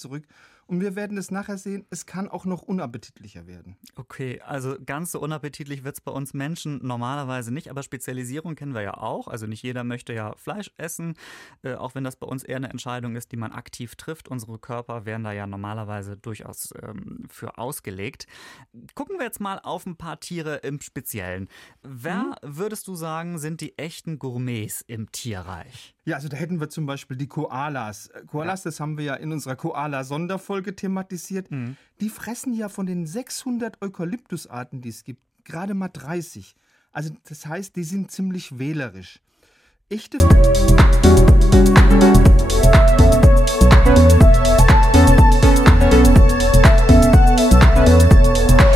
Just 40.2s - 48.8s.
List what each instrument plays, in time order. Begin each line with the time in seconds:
Already playing: analog synth pad G3 E4 C#5, string machine G4, soft synth lead C#5
40.30 fm bass E1, kick, shaker
40.44 closed hi-hat, shaker
40.55 open hi-hat
40.68 fm bass E1, closed hi-hat, shaker
40.79 kick, clap, shaker
40.93 closed hi-hat, shaker
41.03 fm bass E2, synth stab G3 C#4 F#4, open hi-hat
41.17 fm bass E1, closed hi-hat, shaker
41.28 kick, shaker
41.41 open hi-hat, shaker
41.52 synth stab G3 C#4 F#4, kick, open hi-hat
41.66 closed hi-hat, shaker
41.76 kick, clap, shaker
41.90 synth stab G3 C#4 A4, shaker
42.01 synth stab G3 C#4 F#4, open hi-hat
42.15 fm bass E1, closed hi-hat, shaker
42.26 fm bass E1, analog synth pad B3 A4, string machine A5, kick, shaker
42.39 closed hi-hat, shaker
42.50 soft synth lead E5, open hi-hat
42.63 fm bass E1, closed hi-hat, shaker
42.74 kick, clap, shaker
42.88 closed hi-hat, shaker
42.99 fm bass E2, synth stab B3 C#4 A4, kick, open hi-hat
43.12 fm bass E1, closed hi-hat, shaker
43.23 soft synth lead C#5, kick, shaker
43.37 shaker
43.47 open hi-hat
43.61 fm bass B1, closed hi-hat, shaker
43.72 soft synth lead C#5, kick, clap, shaker
43.85 synth stab B3 C#4 B4, shaker
43.96 fm bass E2, open hi-hat
44.10 closed hi-hat, shaker
44.21 fm bass E1, soft synth lead E5, kick, shaker
44.34 closed hi-hat, shaker
44.45 open hi-hat
44.58 fm bass E1, soft synth lead A5, closed hi-hat, shaker
44.69 kick, clap, shaker
44.83 closed hi-hat, shaker
44.94 fm bass E2, synth stab B3 C#4 A4, open hi-hat
45.07 fm bass E1, closed hi-hat, shaker
45.18 kick, shaker
45.32 open hi-hat, shaker
45.42 synth stab B3 C#4 A4, kick, open hi-hat
45.56 closed hi-hat, shaker
45.67 fm bass E2, kick, clap, shaker
45.80 synth stab B3 C#4 C#5, shaker
45.91 fm bass B1, synth stab B3 C#4 A4, open hi-hat
46.05 fm bass E1, closed hi-hat, shaker
46.16 fm bass E1, soft synth lead C#5, kick, shaker
46.29 closed hi-hat, shaker
46.40 open hi-hat
46.54 fm bass E1, closed hi-hat, shaker
46.64 soft synth lead E5, kick, clap, shaker
46.78 closed hi-hat, shaker
46.89 fm bass E2, synth stab B3 C#4 A4, kick, open hi-hat
47.02 fm bass E1, closed hi-hat, shaker
47.13 soft synth lead F#5, kick, shaker
47.27 shaker
47.38 soft synth lead E5, open hi-hat
47.51 fm bass B1, closed hi-hat, shaker
47.62 kick, clap, shaker
47.75 synth stab B3 C#4 B4, shaker
47.86 fm bass E2, soft synth lead C#5, open hi-hat
48.00 closed hi-hat, shaker
48.11 fm bass E1, kick, noise sweep, shaker
48.24 closed hi-hat, shaker
48.35 open hi-hat
48.49 fm bass E1, closed hi-hat, shaker
48.59 kick, clap, shaker